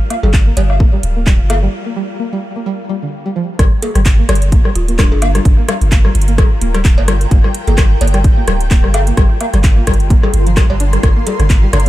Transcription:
Already playing: ambient pad F4 A#4 F5
0.10 synth pluck A#3, closed hi-hat, low woodblock
0.23 sub bass G1, synth pluck G3, cowbell
0.34 kick, clap
0.47 synth pluck A#3
0.57 sub bass G1, synth pluck G3, closed hi-hat, cowbell
0.70 low woodblock
0.80 synth pluck A#3, kick
0.93 synth pluck G3
1.03 sub bass D1, closed hi-hat
1.16 synth pluck A#3
1.27 synth pluck G3, kick, clap
1.40 sub bass G1
1.50 synth pluck A#3, closed hi-hat, cowbell, low woodblock
1.63 synth pluck G3
1.86 synth pluck A#3
1.96 synth pluck G3
2.20 synth pluck A#3
2.33 synth pluck G3
2.56 synth pluck A#3
2.66 synth pluck G3
2.89 synth pluck G3
3.02 synth pluck D3
3.26 synth pluck G3
3.36 synth pluck F3
3.59 sub bass G1, synth pluck G3, ambient pad F4, kick, cross-stick, closed hi-hat
3.71 ambient pad A#4
3.82 synth pluck A#3, closed hi-hat, cowbell
3.95 sub bass G1, synth pluck G3, cross-stick, closed hi-hat
4.06 kick, clap, closed hi-hat
4.19 synth pluck A#3
4.29 sub bass G1, synth pluck G3, cross-stick, closed hi-hat, cowbell
4.35 closed hi-hat
4.42 closed hi-hat
4.52 synth pluck A#3, kick, closed hi-hat
4.65 synth pluck G3, cross-stick
4.75 sub bass D1, marimba F4, closed hi-hat
4.88 synth pluck A#3, marimba F4, closed hi-hat
4.99 synth pluck G3, marimba D4, kick, cross-stick, clap, closed hi-hat
5.12 sub bass G1, marimba D4, cowbell
5.22 synth pluck A#3, closed hi-hat, low woodblock
5.34 synth pluck G3, ambient pad G5, cross-stick, closed hi-hat
5.45 sub bass G1, kick, closed hi-hat
5.58 synth pluck A#3
5.69 synth pluck G3, cross-stick, closed hi-hat, low woodblock
5.81 sub bass G1, closed hi-hat
5.92 synth pluck A#3, kick, clap, closed hi-hat
6.05 synth pluck G3, cross-stick
6.15 sub bass G1, closed hi-hat
6.22 closed hi-hat
6.28 synth pluck A#3, closed hi-hat
6.38 synth pluck G3, kick, cross-stick, closed hi-hat, cowbell
6.61 sub bass D1, synth pluck A#3, closed hi-hat
6.75 synth pluck G3, cross-stick, closed hi-hat
6.85 kick, clap, closed hi-hat
6.98 sub bass G1, synth pluck A#3, cowbell
7.08 synth pluck G3, cross-stick, closed hi-hat
7.21 closed hi-hat
7.31 sub bass G1, synth pluck A#3, kick, closed hi-hat
7.44 synth pluck G3, cross-stick
7.55 closed hi-hat
7.67 sub bass G1, synth pluck A#3, closed hi-hat, cowbell
7.78 synth pluck G3, kick, cross-stick, clap, closed hi-hat
8.01 sub bass G1, synth pluck A#3, closed hi-hat, cowbell
8.07 closed hi-hat
8.14 synth pluck G3, cross-stick, closed hi-hat
8.24 kick, closed hi-hat
8.37 synth pluck A#3
8.48 sub bass D1, synth pluck G3, cross-stick, closed hi-hat
8.61 closed hi-hat
8.71 synth pluck A#3, kick, clap, closed hi-hat
8.84 sub bass G1, synth pluck G3, cross-stick
8.94 closed hi-hat, cowbell, low woodblock
9.06 synth pluck A#3, ambient pad C6, closed hi-hat
9.17 sub bass G1, synth pluck G3, kick, cross-stick, closed hi-hat
9.41 synth pluck A#3, closed hi-hat, low woodblock
9.54 sub bass G1, synth pluck G3, cross-stick, closed hi-hat
9.64 kick, clap, closed hi-hat
9.77 synth pluck A#3
9.87 sub bass G1, synth pluck G3, kick, cross-stick, closed hi-hat
9.94 closed hi-hat
10.00 closed hi-hat
10.10 synth pluck A#3, kick, closed hi-hat
10.23 synth pluck G3, cross-stick, cowbell
10.34 sub bass G1, closed hi-hat
10.47 synth pluck F3, closed hi-hat
10.57 synth pluck G3, kick, cross-stick, clap, closed hi-hat
10.70 sub bass G1, synth pluck G3, cowbell
10.80 synth pluck D4, closed hi-hat
10.93 synth pluck G3, cross-stick, closed hi-hat
11.03 sub bass G1, synth pluck D3, kick, cross-stick, closed hi-hat
11.16 synth pluck A#3
11.27 synth pluck G3, closed hi-hat, cowbell
11.40 sub bass G1, synth pluck D3, cross-stick, closed hi-hat
11.50 synth pluck A#3, kick, clap, closed hi-hat
11.63 synth pluck G3
11.73 sub bass G1, synth pluck D3, cross-stick, closed hi-hat, cowbell
11.80 closed hi-hat

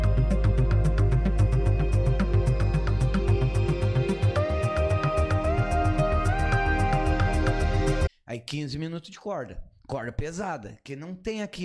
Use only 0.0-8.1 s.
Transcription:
Already playing: sub bass G#1, synth texture D#3 D#7, string machine F4 G4 C5 F5
0.03 analog synth bass G#2, percussion blips, shaker
0.17 analog synth bass C3, shaker
0.31 analog synth bass G3, shaker
0.44 analog synth bass G#2, percussion blips, shaker
0.58 analog synth bass C3, shaker
0.71 analog synth bass G#2, percussion blips, shaker
0.85 analog synth bass D#3, shaker
0.98 analog synth bass G#2, percussion blips, shaker
1.12 analog synth bass C3, shaker
1.25 analog synth bass G3, shaker
1.39 analog synth bass G#2, shaker
1.52 analog synth bass C3, shaker
1.66 analog synth bass G#2, shaker
1.79 analog synth bass D#3, shaker
1.93 analog synth bass G#2, shaker
2.06 analog synth bass C3, shaker
2.20 analog synth bass G3, percussion blips, shaker
2.33 analog synth bass G#2, shaker
2.47 analog synth bass C3, shaker
2.60 analog synth bass G#2, percussion blips, shaker
2.74 analog synth bass D#3, shaker
2.87 analog synth bass G#2, percussion blips, shaker
3.01 analog synth bass C3, shaker
3.14 analog synth bass G3, percussion blips, shaker
3.28 analog synth bass G#2, shaker
3.41 analog synth bass C3, shaker
3.55 analog synth bass G#2, shaker
3.68 analog synth bass D#3, shaker
3.82 analog synth bass G#2, shaker
3.95 analog synth bass C3, shaker
4.09 analog synth bass G3, shaker
4.22 analog synth bass G#2, shaker
4.36 sub bass D#1, analog synth bass G2, string machine D#4, analog synth lead D#5, percussion blips, shaker
4.49 analog synth bass D#2, shaker
4.62 analog synth bass A#2, string machine C5, shaker
4.76 analog synth bass D#2, percussion blips, shaker
4.90 analog synth bass G2, analog synth lead D#5, shaker
5.03 analog synth bass D3, percussion blips, shaker
5.17 analog synth bass D#2, shaker
5.30 analog synth bass G2, percussion blips, shaker
5.38 string machine F5
5.44 analog synth bass D#2, analog synth lead F5, shaker
5.57 analog synth bass A#2, shaker
5.71 analog synth bass D#2, shaker
5.84 analog synth bass G2, shaker
5.98 analog synth bass D3, analog synth lead D#5, shaker
6.11 analog synth bass D#2, shaker
6.25 analog synth bass G2, analog synth lead G5, shaker
6.38 analog synth bass D#2, shaker
6.52 analog synth bass A#2, percussion blips, shaker
6.66 analog synth bass D#2, shaker
6.79 analog synth bass G2, shaker
6.93 analog synth bass D3, percussion blips, shaker
7.06 analog synth bass D#2, shaker
7.20 analog synth bass G2, percussion blips, shaker
7.33 analog synth bass D#2, shaker
7.47 analog synth bass A#2, percussion blips, shaker
7.60 analog synth bass D#2, shaker
7.74 analog synth bass G2, shaker
7.87 analog synth bass D3, shaker
8.01 analog synth bass D#2, shaker

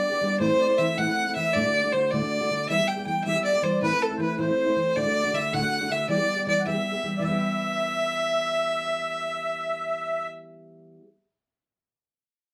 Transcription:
Already playing: steel-string acoustic guitar B3 D4, fiddle D5, accordion D5
0.11 steel-string acoustic guitar B3 D4 G4
0.21 steel-string acoustic guitar G3 B3 D4 G4
0.40 steel-string acoustic guitar A2 E3 A3 C4 E4, accordion C5, fiddle C5
0.49 steel-string acoustic guitar A3 C4 E4
0.59 accordion D5
0.68 steel-string acoustic guitar A3 C4 E4
0.78 steel-string acoustic guitar E3 A3 C4 E4, accordion E5, fiddle E5
0.97 steel-string acoustic guitar A2 E3 A3 C4 E4, accordion F#5, fiddle F#5
1.07 steel-string acoustic guitar A3 C4 E4
1.26 steel-string acoustic guitar A3 C4 E4
1.35 steel-string acoustic guitar E3 A3 C4 E4, accordion E5, fiddle E5
1.54 steel-string acoustic guitar D2 A2 D3 A3 D4 F#4, fiddle D5, accordion D5
1.64 steel-string acoustic guitar D3 A3 D4 F#4
1.83 steel-string acoustic guitar D3 A3 D4 F#4
1.92 steel-string acoustic guitar D3 A3 D4 F#4, fiddle C5, accordion C5
2.11 steel-string acoustic guitar D2 A2 D3 A3 D4 F#4, fiddle D5, accordion D5
2.21 steel-string acoustic guitar D3 A3 D4 F#4
2.41 steel-string acoustic guitar D3 A3 D4 F#4
2.51 steel-string acoustic guitar D3 A3 D4 F#4
2.68 steel-string acoustic guitar E3 G3 B3 G4, accordion E5, fiddle E5
2.79 steel-string acoustic guitar G3 B3 G4
2.88 fiddle G5, accordion G5
2.97 steel-string acoustic guitar G3 B3 G4
3.06 steel-string acoustic guitar E3 G3 B3 G4, fiddle G5, accordion G5
3.24 steel-string acoustic guitar E3 G3 B3 G4, fiddle E5, accordion E5
3.35 steel-string acoustic guitar G3 B3 G4, accordion E5
3.45 fiddle D5, accordion D5
3.54 steel-string acoustic guitar G3 B3 G4
3.62 steel-string acoustic guitar E3 G3 B3 G4, fiddle C5
3.81 steel-string acoustic guitar A2 E3 A3 C4 E4, accordion B4, fiddle B4
3.93 steel-string acoustic guitar A3
4.01 accordion A4, fiddle A4
4.09 steel-string acoustic guitar A3 C4 E4
4.16 steel-string acoustic guitar E3 C4, accordion C5
4.20 steel-string acoustic guitar A3 E4, accordion B4, fiddle B4
4.38 steel-string acoustic guitar A2 E3 A3 C4 E4, fiddle C5, accordion C5
4.48 steel-string acoustic guitar A3 C4 E4
4.66 steel-string acoustic guitar A3 C4 E4
4.76 steel-string acoustic guitar E3 A3 C4 E4
4.95 steel-string acoustic guitar D2 A2 D3 A3 D4 F#4, fiddle D5, accordion D5
5.04 steel-string acoustic guitar D3 A3 D4 F#4
5.24 steel-string acoustic guitar D3 A3 D4 F#4
5.33 steel-string acoustic guitar D3 A3 D4 F#4, fiddle E5, accordion E5
5.53 steel-string acoustic guitar D2 A2 D3 A3 D4 F#4, accordion F#5, fiddle F#5
5.62 steel-string acoustic guitar D3 A3 D4 F#4
5.72 accordion F#5
5.80 steel-string acoustic guitar D3 A3 D4 F#4
5.90 steel-string acoustic guitar D3 A3 D4 F#4, accordion E5, fiddle E5
6.08 steel-string acoustic guitar E3 G3 B3 G4, accordion D5, fiddle D5
6.18 steel-string acoustic guitar G3 B3 G4
6.37 steel-string acoustic guitar G3 B3 G4
6.47 steel-string acoustic guitar E3 G3 B3 G4, accordion D5, fiddle D5
6.59 accordion F#5
6.66 steel-string acoustic guitar E3 G3 B3 G4, accordion E5, fiddle E5
6.75 steel-string acoustic guitar G3 B3 G4
6.93 steel-string acoustic guitar G3 B3 G4
7.03 steel-string acoustic guitar E3 G3 B3 G4
7.17 steel-string acoustic guitar E3, accordion D5
7.24 steel-string acoustic guitar G3 B3, accordion E5, fiddle E5
7.31 steel-string acoustic guitar G4

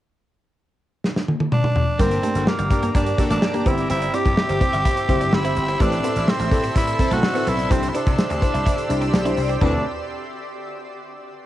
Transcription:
1.04 snare
1.16 snare
1.28 high tom
1.40 high tom
1.52 tenor saxophone D4, mid tom
1.64 mid tom
1.76 floor tom
1.99 slap bass G1, fm electric piano G2 A#3 D4 G4 A#4, clean electric guitar G3, tenor saxophone C4, analog polysynth D4 G4 A#4, ambient pad G4 D5 A#5 D6, kick, closed hi-hat
2.11 muted clean electric guitar stroke, closed hi-hat
2.22 clean electric guitar A3, fm electric piano A#3 D4 G4 A#4, closed hi-hat
2.35 slap bass G1, analog polysynth D4 F#4 A4, closed hi-hat
2.47 tenor saxophone A#3, snare
2.59 slap bass G1, clean electric guitar G3, closed hi-hat
2.70 slap bass G2, fm electric piano A#3 D4 G4 A#4, analog polysynth D4 G4 A#4, muted clean electric guitar stroke, kick, closed hi-hat
2.83 clean electric guitar A#3, closed hi-hat
2.95 slap bass G2, clean electric guitar A#3, analog polysynth D4 G4 A#4, tenor saxophone D4, kick, closed hi-hat
3.07 muted clean electric guitar stroke, closed hi-hat
3.18 fm electric piano A#3 D4 G4 A#4, analog polysynth D4 F#4 A4, kick, closed hi-hat
3.30 slap bass A1, clean electric guitar A3, tenor saxophone D4, closed hi-hat
3.42 muted clean electric guitar stroke, snare
3.54 fm electric piano A#3 D4 G4 A#4, clean electric guitar A#3, closed hi-hat
3.66 slap bass G1, fm electric piano G2 C4 E4 G4 C5, clean electric guitar B3, tenor saxophone E4, ambient pad E5 C6 E6, kick, closed hi-hat
3.78 closed hi-hat
3.90 slap bass G1, clean electric guitar C4, tenor saxophone E4, closed hi-hat
4.02 muted clean electric guitar stroke, closed hi-hat
4.13 fm electric piano C4 E4 G4 C5, clean electric guitar D4, tenor saxophone G4, closed hi-hat
4.25 slap bass G2, kick, closed hi-hat
4.37 snare
4.49 slap bass G1, clean electric guitar C4, closed hi-hat
4.60 fm electric piano C4 E4 G4 C5, muted clean electric guitar stroke, kick, closed hi-hat
4.73 slap bass G1, clean electric guitar E4, closed hi-hat
4.85 clean electric guitar E4, kick, closed hi-hat
4.97 muted clean electric guitar stroke, closed hi-hat
5.08 slap bass F#1, fm electric piano C4 E4 G4 C5, kick, closed hi-hat
5.21 clean electric guitar D4, closed hi-hat
5.33 slap bass G1, tenor saxophone E4, snare
5.44 fm electric piano C4 E4 G4 C5, clean electric guitar E4, closed hi-hat
5.56 slap bass G1, muted clean electric guitar stroke, closed hi-hat
5.68 clean electric guitar C4, closed hi-hat
5.80 slap bass A1, fm electric piano A2 C4 E4 A4 C5, clean electric guitar A3, tenor saxophone D4, analog polysynth E4 G4 B4, ambient pad A4, kick, closed hi-hat
5.92 muted clean electric guitar stroke, closed hi-hat
6.04 clean electric guitar B3, fm electric piano C4 E4 A4 C5, closed hi-hat
6.16 slap bass A1, analog polysynth C4 E4 A4, closed hi-hat
6.28 tenor saxophone C4, snare
6.40 slap bass A1, clean electric guitar A3, closed hi-hat
6.51 slap bass A2, fm electric piano C4 E4 A4 D5, analog polysynth E4 G4 B4, muted clean electric guitar stroke, kick, closed hi-hat
6.64 clean electric guitar C4, closed hi-hat
6.76 slap bass A2, clean electric guitar C4, analog polysynth E4 G4 B4, tenor saxophone E4, kick, closed hi-hat
6.87 muted clean electric guitar stroke, closed hi-hat
6.99 fm electric piano C4 E4 A4 C5, analog polysynth C4 E4 A4, kick, closed hi-hat
7.11 slap bass B1, clean electric guitar A3, tenor saxophone F#4, closed hi-hat
7.23 muted clean electric guitar stroke, snare
7.35 clean electric guitar B3, fm electric piano C4 E4 A4 C5, closed hi-hat
7.47 slap bass B1, clean electric guitar B3, tenor saxophone E4, closed hi-hat
7.59 closed hi-hat
7.70 slap bass C2, fm electric piano C3 D4 E4 G4 C5, clean electric guitar C4, tenor saxophone C4, ambient pad G4 D5 E6, kick, closed hi-hat
7.83 muted clean electric guitar stroke, closed hi-hat
7.89 tenor saxophone E4
7.94 fm electric piano D4 E4 G4 C5, clean electric guitar D4, tenor saxophone D4, closed hi-hat
8.07 slap bass C3, kick, closed hi-hat
8.18 snare, tambourine
8.30 slap bass D2, clean electric guitar C4, closed hi-hat
8.42 fm electric piano D4 E4 G4 C5, muted clean electric guitar stroke, kick, closed hi-hat
8.54 slap bass C2, clean electric guitar E4, closed hi-hat
8.66 clean electric guitar E4, kick, closed hi-hat
8.78 muted clean electric guitar stroke, closed hi-hat
8.89 slap bass C2, fm electric piano D4 E4 G4 D5, closed hi-hat
9.02 clean electric guitar D4, closed hi-hat
9.14 slap bass B1, snare, tambourine
9.25 fm electric piano D4 E4 G4 C5, clean electric guitar E4, closed hi-hat
9.37 slap bass C2, muted clean electric guitar stroke, open hi-hat
9.49 clean electric guitar C4, closed hi-hat
9.61 fm electric piano D2 C4 E4 F#4 B4, slap bass D2, analog polysynth F#3 E4 A4, clean electric guitar D4, tenor saxophone D4, kick, floor tom, china

